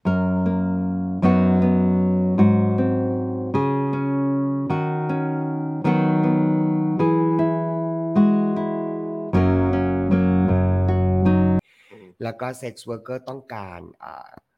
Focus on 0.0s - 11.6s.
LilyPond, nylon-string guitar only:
\new Staff \with { instrumentName = "Nylon-string guitar" } { \time 6/8 \key fis \mixolydian \tempo 4. = 52 << { ais'8 ais4 <fis b dis' fis'>8 b4 | fis'8 bis4 gis'8 cis'4 | fis'8 cis'4 <fis b dis' fis'>8 b4 | gis'8 e'4 fis'8 e'4 |
<fis ais cis' ais'>8 cis'8 ais8 r8 fis'8 dis'8 | } \\ { fis,4. fis,4. | gis,4. cis4. | dis4. dis4. | e4. gis4. |
fis,4 fis8 fis,4 fis8 | } >> }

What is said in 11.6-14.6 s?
อืมแล้วก็ sex worker ต้องการอ่า